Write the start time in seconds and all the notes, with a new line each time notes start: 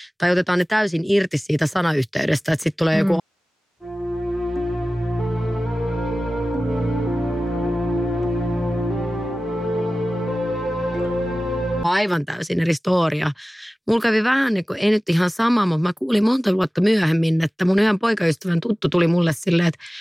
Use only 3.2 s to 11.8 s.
3.79 A#1 A#2 F4
4.41 F3
4.56 D4
4.87 D4
5.12 C5
5.19 A4
5.66 A#4
6.31 A5
6.54 C4
6.59 A4
7.06 F4
8.23 D4
8.90 G4
9.34 A#1 A4
10.28 C5
10.76 C4
10.94 F4
10.99 A4
11.04 C5
11.18 C5